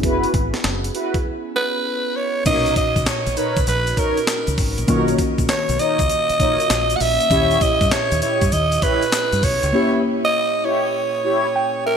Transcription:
Already playing: F#1 B3 C#4 E4 G#4
0.03 E4 F#4 B4, kick, closed hi-hat
0.23 closed hi-hat
0.34 G#1, kick, closed hi-hat
0.54 snare, closed hi-hat
0.64 F#1, snare, clap, closed hi-hat
0.84 closed hi-hat
0.94 E4 F#4 B4, closed hi-hat
1.14 kick, closed hi-hat
1.56 B4
2.16 C#5
2.45 B1 A#2 C#4 D#4 E4 A#4 C#5 D#5, kick, closed hi-hat, crash, shaker
2.54 F#4
2.66 closed hi-hat, shaker
2.76 D#5, kick, closed hi-hat, shaker
2.96 C#2, kick, closed hi-hat, shaker
3.06 C#5, snare, clap, closed hi-hat, shaker
3.27 A#1, closed hi-hat, shaker
3.36 D#4 A#4 B4 C#5, closed hi-hat, shaker
3.57 C#2, kick, closed hi-hat, shaker
3.67 A#1 B4, closed hi-hat, shaker
3.87 closed hi-hat, shaker
3.97 D#4 A#4 C#5, kick, closed hi-hat, shaker
4.17 closed hi-hat, shaker
4.27 snare, clap, closed hi-hat, shaker
4.47 C#2, closed hi-hat, shaker
4.58 G#1, kick, open hi-hat, shaker
4.78 A#1, closed hi-hat, shaker
4.87 B1 D#3 A#3 C#4 D#4 F4 A#4 C#5, kick, closed hi-hat, shaker
4.96 F#4
5.08 closed hi-hat, shaker
5.19 kick, closed hi-hat, shaker
5.38 A#1, kick, closed hi-hat, shaker
5.49 C#5, snare, clap, closed hi-hat, shaker
5.69 B1, closed hi-hat, shaker
5.79 D#4 A#4 C#5 D#5, closed hi-hat, shaker
5.99 C#2, kick, closed hi-hat, shaker
6.10 closed hi-hat, shaker
6.29 muted fingered electric bass stroke, closed hi-hat, shaker
6.39 A#1 D#4 A#4 C#5, kick, closed hi-hat, shaker
6.60 closed hi-hat, shaker
6.70 A#1, snare, clap, closed hi-hat, shaker
6.90 closed hi-hat, shaker
6.96 F#5
7.00 A#1 E5, open hi-hat, shaker
7.20 closed hi-hat, shaker
7.30 D#2 A#2 C#4 E4 G4 C#5, kick, closed hi-hat, shaker
7.51 closed hi-hat, shaker
7.61 D#5, kick, closed hi-hat, shaker
7.81 G2, kick, closed hi-hat, shaker
7.91 C#5, snare, clap, closed hi-hat, shaker
8.12 D#2, closed hi-hat, shaker
8.22 E4 G4 C#5, closed hi-hat, shaker
8.41 G2, kick, closed hi-hat, shaker
8.52 D#2 D#5, closed hi-hat, shaker
8.72 closed hi-hat, shaker
8.82 E4 G4 B4 C#5, kick, closed hi-hat, shaker
9.02 closed hi-hat, shaker
9.12 snare, clap, closed hi-hat, shaker
9.32 G2, closed hi-hat, shaker
9.43 B1 C#5, kick, open hi-hat, shaker
9.63 C#2, closed hi-hat, shaker
9.73 A#3 C#4 E4 G4 C#5
10.25 D#5
10.64 E4 G4 C#5
11.24 E4 G4 C#5
11.56 G5
11.86 A#4 E5

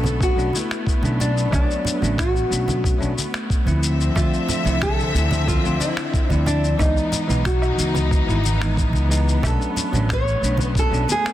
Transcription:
Already playing: B1 F#3 A3 B3 C#4 D4 A4
0.03 high conga, low conga, shaker
0.21 F#4, kick, shaker
0.36 B1 F#3 A3 C#4 D4, shaker
0.53 E4, high conga, shaker
0.71 finger snap, shaker
0.87 kick, shaker
1.01 B1 F#3 A3 C#4 D4, high conga, shaker
1.20 D4, low conga, shaker
1.38 shaker
1.51 B1 F#3 A3 D4 C#5, kick, high conga, low woodblock, shaker
1.71 shaker
1.85 low conga, shaker
2.01 A1 F#3 A3 C#4 D4, high conga, shaker
2.18 F#4, finger snap, kick, shaker
2.36 shaker
2.49 B1 F#3 A3 C#4 D4, shaker
2.68 high conga, low conga, shaker
2.84 kick, shaker
2.98 B1 F#3 A3 C#4 D4, shaker
3.18 high conga, shaker
3.34 finger snap, shaker
3.50 kick, shaker
3.65 D2 F3 A3 C4 E4, high conga, shaker
3.82 D3 F3 C4 E5, shaker
4.01 shaker
4.14 D2 F3 A3 C4 F4 E5, kick, high conga, low woodblock, shaker
4.34 shaker
4.49 low conga, shaker
4.64 C2 F3 A3 C4 E4, high conga, shaker
4.82 A4, finger snap, kick, shaker
5.00 shaker
5.13 D2 F3 A3 C4 E4, shaker
5.31 high conga, low conga, shaker
5.48 F4, kick, shaker
5.63 D2 F3 A3 C4 F4, shaker
5.80 E4, high conga, shaker
5.97 finger snap, shaker
6.14 kick, shaker
6.29 D2 F3 A3 C4 D4 E4, high conga, shaker
6.46 D4, low conga, shaker
6.64 shaker
6.77 C#2 E3 G#3 B3 D#4, kick, high conga, low woodblock, shaker
6.97 shaker
7.12 low conga, shaker
7.27 B1 E3 G#3 B3 D#4, high conga, shaker
7.45 F#4, finger snap, kick, shaker
7.62 low woodblock, shaker
7.77 C#2 E3 G#3 B3 D#4, shaker
7.95 high conga, low conga, shaker
8.11 kick, shaker
8.26 G#1 E3 G#3 B3 E4, shaker
8.44 high conga, shaker
8.60 E3 G#3 B3 D#4, finger snap, shaker
8.77 kick, shaker
8.93 C#2, high conga, shaker
9.09 E3 G#3 B3 D#4, shaker
9.29 shaker
9.42 B1 F#3 A3 C#4 D4, kick, high conga, low woodblock, shaker
9.47 A4
9.62 shaker
9.76 low conga, shaker
9.92 A1 F#3 A3 C#4 D4, high conga, shaker
10.09 C#5, finger snap, kick, shaker
10.28 shaker
10.41 B1 F#3 A3 C#4 D4, shaker
10.57 high conga, low conga, shaker
10.63 B4
10.75 A4, kick, shaker
10.91 B1 F#3 A3 C#4 D4, shaker
11.08 G#4, high conga, shaker
11.26 finger snap, shaker

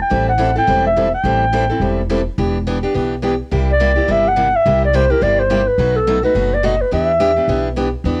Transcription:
0.01 G5
0.10 A1 E3 G3 C4 E4 A4
0.29 F#5
0.38 E3 G3 C4 E4 A4
0.55 C4 E4 A4 G5
0.67 E1 E3 G3 C4 E4 A4
0.86 E5
0.96 E3 G3 C4 E4 A4
1.14 G5
1.24 A1 E3 G3 C4 E4 A4
1.53 E3 G3 C4 E4 A4
1.70 C4 E4 A4
1.80 E1 E3 G3 C4 E4 A4
2.10 E3 G3 C4 E4 A4
2.38 E1 E3 B3 D4 G4
2.67 E3 B3 D4 G4
2.83 B3 D4 G4
2.94 B1 E3 B3 D4 G4
3.22 E3 B3 D4 G4
3.51 C2 C3 G3 A#3 E4 G4
3.72 D5
3.80 C3 G3 A#3 E4 G4
3.96 A#3 E4 G4
4.08 G1 C3 G3 A#3 E4 G4 E5
4.28 F#5
4.36 C3 G3 A#3 E4 G4
4.56 E5
4.66 C2 C3 G3 A#3 E4 G4
4.85 D5
4.93 C3 G3 A#3 E4 G4 C5
5.10 A#3 E4 G4 A#4
5.21 G1 C3 G3 A#3 E4 G4 D5
5.39 C5
5.50 C3 G3 A#3 E4 G4
5.67 B4
5.78 B1 B2 F#3 A3 D#4 F#4
5.96 A4
6.07 B2 F#3 A3 D#4 F#4
6.23 A3 D#4 F#4 B4
6.35 F#1 B2 F#3 A3 D#4 F#4
6.54 D5
6.63 B2 F#3 A3 D#4 F#4 D#5
6.81 B4
6.91 E2 E3 B3 D4 G4 E5
7.20 E3 B3 D4 G4
7.36 B3 D4 G4
7.48 B1 E3 B3 D4 G4
7.76 E3 B3 D4 G4
8.04 E2 E3 B3 D4 G4

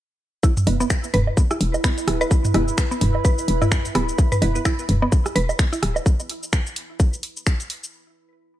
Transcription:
0.43 E4, kick, cabasa
0.57 mid tom, cabasa
0.67 E1 B3 E4 B4, open hi-hat, low woodblock
0.74 B4
0.80 B3 E4 B4, cabasa
0.90 finger snap, kick, cabasa
1.04 cabasa
1.14 E1 B4, mid tom, open hi-hat
1.27 low woodblock
1.37 kick, cabasa
1.44 B5
1.51 E4, cross-stick, cabasa
1.61 E1, open hi-hat
1.74 cabasa, low woodblock
1.84 B3, finger snap, kick, cabasa
1.98 open hi-hat, cabasa
2.08 D1, cross-stick, open hi-hat
2.21 B4, cabasa, low woodblock
2.31 kick, cabasa
2.45 mid tom, cabasa
2.54 E1 B3 E4 B4, cross-stick, open hi-hat, low woodblock
2.68 cabasa
2.78 finger snap, kick, cabasa
2.91 B3, cabasa
3.01 E1, mid tom, open hi-hat
3.15 low woodblock
3.25 B4, kick, cabasa
3.38 cabasa
3.48 E1, open hi-hat
3.62 E4, mid tom, cabasa, low woodblock
3.72 finger snap, kick, cabasa
3.85 open hi-hat, cabasa
3.95 D1 B3, cross-stick, open hi-hat
4.09 cabasa
4.18 kick, cabasa
4.32 B4, mid tom, cabasa
4.42 E1 B3 E4 B4, open hi-hat, low woodblock
4.55 B3 E4 B4, cabasa
4.65 E4, finger snap, kick, cabasa
4.79 cabasa
4.89 E1, mid tom, open hi-hat
5.02 B3, low woodblock
5.12 kick, cabasa
5.26 cross-stick, cabasa
5.36 E1 B4, open hi-hat
5.49 cabasa, low woodblock
5.59 finger snap, kick, cabasa
5.73 E4, open hi-hat, cabasa
5.83 D1, cross-stick, open hi-hat
5.96 cabasa, low woodblock
6.06 kick, cabasa
6.20 cabasa
6.30 open hi-hat
6.43 cabasa
6.53 finger snap, kick, cabasa
6.66 cabasa
6.76 open hi-hat
7.00 kick, cabasa
7.13 cabasa
7.23 open hi-hat
7.37 cabasa
7.47 finger snap, kick, cabasa
7.60 open hi-hat, cabasa
7.70 open hi-hat
7.84 cabasa

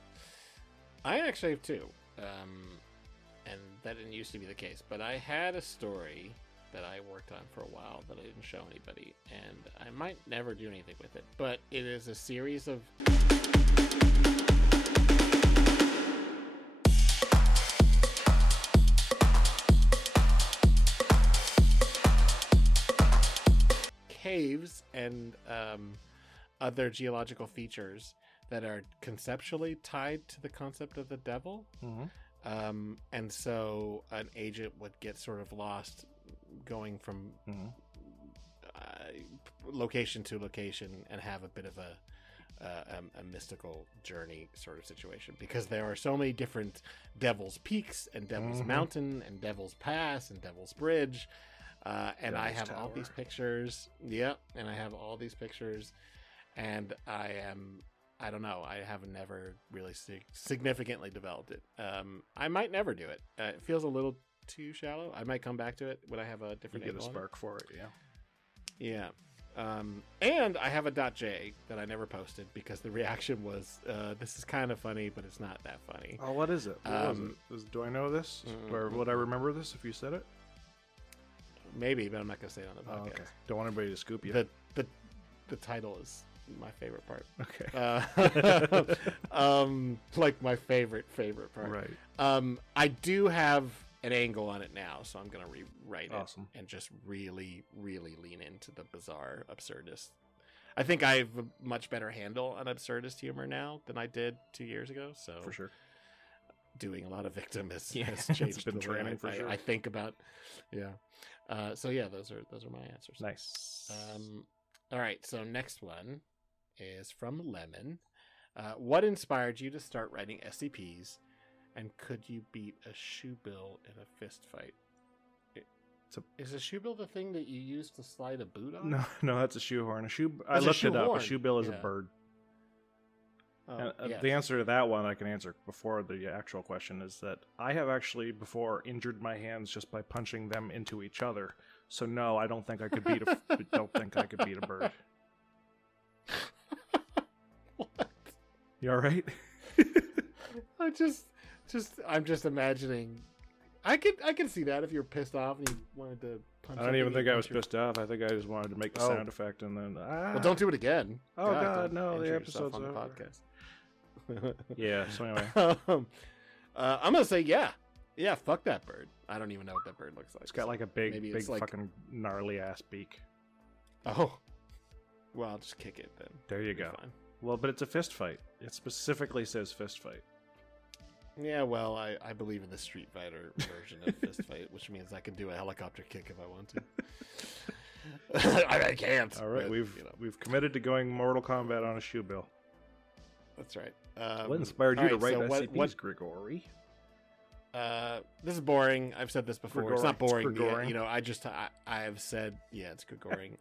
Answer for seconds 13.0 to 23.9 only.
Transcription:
13.07 kick, snare
13.21 closed hi-hat
13.31 snare, open hi-hat
13.44 closed hi-hat
13.54 kick, snare
13.68 closed hi-hat
13.78 snare, open hi-hat
13.91 closed hi-hat
14.02 kick, snare
14.15 closed hi-hat
14.25 snare, open hi-hat
14.39 closed hi-hat
14.49 kick, snare
14.73 snare, open hi-hat
14.86 closed hi-hat
14.96 kick, snare
15.10 snare, closed hi-hat
15.20 snare, open hi-hat
15.33 snare, closed hi-hat
15.43 kick, snare
15.57 snare, closed hi-hat
15.67 snare, open hi-hat
15.80 snare, closed hi-hat
16.85 kick, crash, ride, tambourine, shaker
16.99 closed hi-hat, shaker
17.09 open hi-hat, ride, tambourine, shaker
17.22 cross-stick, snare, closed hi-hat, shaker
17.32 kick, snare, clap, tambourine, shaker
17.46 closed hi-hat, shaker
17.55 open hi-hat, ride, shaker
17.70 closed hi-hat, shaker
17.79 kick, ride, tambourine, shaker
17.93 closed hi-hat, shaker
18.03 cross-stick, open hi-hat, ride, tambourine, shaker
18.17 snare, closed hi-hat, shaker
18.27 kick, snare, clap, tambourine, shaker
18.40 snare, closed hi-hat, shaker
18.51 open hi-hat, ride, tambourine, shaker
18.64 closed hi-hat, shaker
18.74 kick, ride, tambourine, shaker
18.88 closed hi-hat, shaker
18.98 open hi-hat, ride, tambourine, shaker
19.11 cross-stick, closed hi-hat, shaker
19.21 kick, snare, clap, ride, tambourine, shaker
19.35 clap, closed hi-hat, shaker
19.45 open hi-hat, ride, tambourine, shaker
19.59 closed hi-hat, shaker
19.69 kick, ride, tambourine, shaker
19.82 closed hi-hat, shaker
19.92 cross-stick, open hi-hat, ride, tambourine, shaker
20.06 closed hi-hat, shaker
20.16 kick, snare, clap, ride, tambourine, shaker
20.29 closed hi-hat, shaker
20.40 open hi-hat, ride, tambourine, shaker
20.53 closed hi-hat, shaker
20.63 kick, ride, tambourine, shaker
20.77 closed hi-hat, shaker
20.87 open hi-hat, ride, tambourine, shaker
21.00 cross-stick, snare, closed hi-hat, shaker
21.10 kick, snare, clap, ride, tambourine, shaker
21.24 closed hi-hat, shaker
21.34 open hi-hat, ride, shaker
21.47 closed hi-hat, shaker
21.58 kick, ride, tambourine, shaker
21.71 closed hi-hat, shaker
21.81 cross-stick, open hi-hat, ride, tambourine, shaker
21.94 snare, closed hi-hat, shaker
22.04 kick, snare, clap, ride, tambourine, shaker
22.18 snare, closed hi-hat, shaker
22.29 open hi-hat, ride, tambourine, shaker
22.42 closed hi-hat, shaker
22.52 kick, ride, tambourine, shaker
22.66 closed hi-hat, shaker
22.76 open hi-hat, ride, tambourine, shaker
22.89 cross-stick, closed hi-hat, shaker
22.99 kick, snare, clap, ride, tambourine, shaker
23.12 clap, closed hi-hat, shaker
23.23 open hi-hat, ride, tambourine, shaker
23.36 closed hi-hat, shaker
23.46 kick, ride, tambourine, shaker
23.60 closed hi-hat, shaker
23.70 cross-stick, snare, open hi-hat, ride, tambourine, shaker
23.84 closed hi-hat, shaker

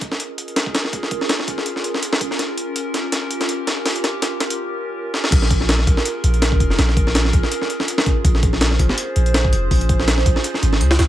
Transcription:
Already playing: C#4 F4 G#4 A#4
0.01 kick, closed hi-hat
0.12 snare
0.20 closed hi-hat
0.38 closed hi-hat
0.48 closed hi-hat
0.56 snare, closed hi-hat
0.66 kick
0.75 snare, closed hi-hat
0.85 snare
0.93 kick, closed hi-hat
1.03 snare
1.11 kick, closed hi-hat
1.21 snare
1.29 snare, closed hi-hat
1.39 snare
1.48 kick, closed hi-hat
1.58 snare
1.66 closed hi-hat
1.76 snare
1.84 closed hi-hat
1.94 snare
2.03 closed hi-hat
2.13 snare
2.21 kick, closed hi-hat
2.31 snare
2.39 G4, snare, closed hi-hat
2.58 closed hi-hat
2.76 closed hi-hat
2.94 snare, closed hi-hat
3.12 snare, closed hi-hat
3.31 closed hi-hat
3.41 snare, closed hi-hat
3.49 closed hi-hat
3.67 snare, closed hi-hat
3.86 snare, open hi-hat
3.96 closed hi-hat
4.04 snare, closed hi-hat
4.22 snare, closed hi-hat
4.40 snare, closed hi-hat
4.50 closed hi-hat
5.14 snare
5.24 snare
5.32 A#1 C#4 F4 G#4 A#4, kick, closed hi-hat, crash
5.42 snare
5.51 kick, closed hi-hat
5.61 snare
5.69 snare, closed hi-hat
5.79 snare
5.87 A#1, kick, closed hi-hat
5.97 snare
6.05 closed hi-hat
6.24 A#1, closed hi-hat
6.34 closed hi-hat
6.42 snare, closed hi-hat
6.52 kick
6.60 F1, kick, closed hi-hat
6.70 snare
6.79 A#1, snare, closed hi-hat
6.89 snare
6.97 kick, closed hi-hat
7.07 snare
7.15 snare, closed hi-hat
7.25 snare
7.33 A#1, kick, closed hi-hat
7.43 snare
7.52 closed hi-hat
7.62 snare
7.70 closed hi-hat
7.80 snare
7.88 closed hi-hat
7.98 snare
8.06 kick, closed hi-hat
8.25 A#1 C5, kick, closed hi-hat
8.35 snare
8.43 kick, closed hi-hat
8.53 snare
8.61 snare, closed hi-hat
8.71 snare
8.79 A#1, kick, closed hi-hat
8.89 snare
8.98 closed hi-hat
9.16 A#1, closed hi-hat
9.26 closed hi-hat
9.34 snare, closed hi-hat
9.44 kick
9.53 F1, closed hi-hat
9.71 A#1, kick, open hi-hat
9.81 closed hi-hat
9.89 kick, closed hi-hat
9.99 snare
10.08 snare, closed hi-hat
10.18 snare
10.26 A#1, kick, closed hi-hat
10.36 snare
10.44 closed hi-hat
10.54 snare
10.63 G#1, closed hi-hat
10.73 snare
10.81 C#2, closed hi-hat
10.91 snare
10.99 C#2, snare, closed hi-hat

